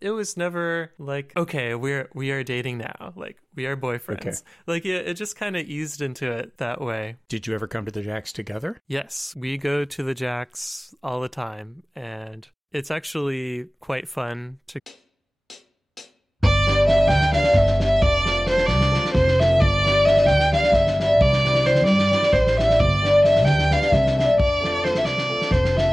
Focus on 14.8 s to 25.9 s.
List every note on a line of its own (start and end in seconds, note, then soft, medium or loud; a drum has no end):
14.86 closed hi-hat medium
15.50 closed hi-hat soft
15.97 closed hi-hat soft
16.43 17.09 G1 medium
16.43 16.85 D5 loud
16.43 kick medium
16.67 16.85 G3 medium
16.67 16.82 B3 medium
16.67 16.82 D4 soft
16.67 16.82 G4 medium
16.67 snare soft
16.86 17.32 G3 soft
16.86 17.02 B3 soft
16.86 17.02 D4 soft
16.86 17.02 G4 soft
16.86 17.09 E5 medium
16.86 snare soft
17.07 17.36 D2 medium
17.07 17.34 G5 loud
17.07 snare soft
17.21 snare soft
17.33 17.79 G3 medium
17.33 17.49 B3 medium
17.33 17.50 D4 medium
17.33 17.50 G4 medium
17.33 17.58 F5 medium
17.33 snare soft
17.43 snare soft
17.53 18.02 G1 medium
17.53 17.81 E5 medium
17.53 kick medium
17.53 snare soft
17.66 snare soft
17.80 18.08 G3 soft
17.80 17.96 B3 soft
17.80 17.96 D4 soft
17.80 17.96 G4 medium
17.80 18.03 E5 medium
17.80 snare soft
18.02 18.69 F1 medium
18.02 18.46 D5 loud
18.02 kick medium
18.25 18.40 A3 medium
18.25 18.41 C4 medium
18.25 18.41 F4 medium
18.25 18.42 A4 medium
18.25 snare soft
18.46 18.61 A3 soft
18.46 18.61 C4 soft
18.46 18.62 F4 soft
18.46 18.62 A4 soft
18.46 18.68 C5 medium
18.46 snare soft
18.57 snare soft
18.66 18.96 C2 medium
18.66 19.13 D5 medium
18.66 snare soft
18.81 snare soft
18.91 19.07 A3 medium
18.91 19.08 C4 medium
18.91 19.08 F4 medium
18.91 19.08 A4 medium
18.91 snare soft
19.05 snare soft
19.13 19.61 F1 medium
19.13 19.41 C5 medium
19.13 kick medium
19.13 snare soft
19.28 snare soft
19.40 19.55 A3 soft
19.40 19.55 C4 medium
19.40 19.56 F4 soft
19.40 19.56 A4 medium
19.40 19.62 E5 medium
19.40 snare soft
19.60 20.27 G1 medium
19.60 20.07 D5 loud
19.60 kick medium
19.85 20.05 G3 medium
19.85 20.00 B3 soft
19.85 20.00 D4 medium
19.85 20.00 G4 medium
19.85 snare soft
20.05 20.51 G3 soft
20.05 20.21 B3 soft
20.05 20.21 D4 medium
20.05 20.21 G4 soft
20.05 20.28 E5 medium
20.05 snare soft
20.17 snare soft
20.25 20.54 D2 medium
20.25 20.53 G5 loud
20.25 snare soft
20.39 snare soft
20.52 20.99 G3 medium
20.52 20.67 B3 medium
20.52 20.68 D4 soft
20.52 20.68 G4 medium
20.52 20.76 F5 medium
20.52 snare soft
20.63 snare soft
20.72 21.20 G1 medium
20.72 21.00 E5 medium
20.72 kick medium
20.72 snare soft
20.87 snare soft
21.00 21.26 G3 medium
21.00 21.15 B3 soft
21.00 21.15 D4 medium
21.00 21.16 G4 medium
21.00 21.23 E5 medium
21.00 snare soft
21.20 21.84 C2 medium
21.20 21.68 D5 medium
21.20 kick medium
21.33 snare soft
21.44 21.63 G3 medium
21.44 21.59 C4 medium
21.44 21.59 E4 medium
21.44 21.60 G4 medium
21.44 snare soft
21.55 snare soft
21.64 22.10 G3 soft
21.64 21.79 C4 soft
21.64 21.80 E4 soft
21.64 21.80 G4 soft
21.64 21.86 C5 medium
21.64 snare soft
21.75 snare soft
21.84 22.13 G2 medium
21.84 22.35 D5 medium
21.84 snare soft
21.99 snare soft
22.11 22.57 G3 medium
22.11 22.26 C4 medium
22.11 22.27 E4 medium
22.11 22.27 G4 medium
22.11 snare soft
22.22 snare soft
22.33 22.82 A1 medium
22.33 22.59 C5 medium
22.33 kick soft
22.33 snare soft
22.47 snare soft
22.57 22.85 G3 medium
22.57 22.74 C4 medium
22.57 22.74 E4 soft
22.57 22.75 G4 medium
22.57 22.81 E5 medium
22.57 snare soft
22.70 snare soft
22.79 23.44 G1 medium
22.79 23.24 D5 medium
22.79 kick medium
23.02 23.23 G3 medium
23.02 23.18 B3 medium
23.02 23.18 D4 medium
23.02 23.18 G4 medium
23.02 snare soft
23.24 23.70 G3 medium
23.24 23.39 B3 soft
23.24 23.39 D4 soft
23.24 23.39 G4 medium
23.24 23.47 E5 medium
23.24 snare soft
23.36 snare soft
23.44 23.73 D2 medium
23.44 23.74 G5 medium
23.44 snare soft
23.58 snare soft
23.71 24.16 G3 medium
23.71 23.86 B3 medium
23.71 23.86 D4 soft
23.71 23.86 G4 medium
23.71 23.95 F5 medium
23.71 snare soft
23.82 snare soft
23.92 24.40 C2 medium
23.92 24.18 E5 medium
23.92 kick medium
23.92 snare soft
24.06 snare soft
24.17 24.44 G3 medium
24.17 24.32 B3 medium
24.17 24.33 D4 medium
24.17 24.33 G4 medium
24.17 24.38 E5 medium
24.17 snare soft
24.40 25.04 F1 medium
24.40 24.86 D5 medium
24.40 kick medium
24.61 24.76 A3 medium
24.61 24.77 C4 medium
24.61 24.77 F4 medium
24.61 24.77 A4 medium
24.61 snare soft
24.83 24.97 A3 soft
24.83 24.98 C4 soft
24.83 24.98 F4 soft
24.83 24.98 A4 soft
24.83 24.99 C5 medium
24.83 snare soft
24.95 25.07 E5 medium
24.95 snare soft
25.04 25.32 C2 medium
25.04 25.54 D5 medium
25.04 snare soft
25.18 snare soft
25.29 25.44 A3 medium
25.29 25.44 C4 medium
25.29 25.45 F4 medium
25.29 25.45 A4 medium
25.41 snare soft
25.51 25.93 F1 medium
25.51 25.79 C5 medium
25.51 kick medium
25.51 snare soft
25.65 snare soft
25.74 25.90 A3 medium
25.74 25.91 C4 soft
25.74 25.91 F4 medium
25.74 25.91 A4 medium
25.74 25.89 E5 medium
25.74 snare soft
25.89 25.93 E5 medium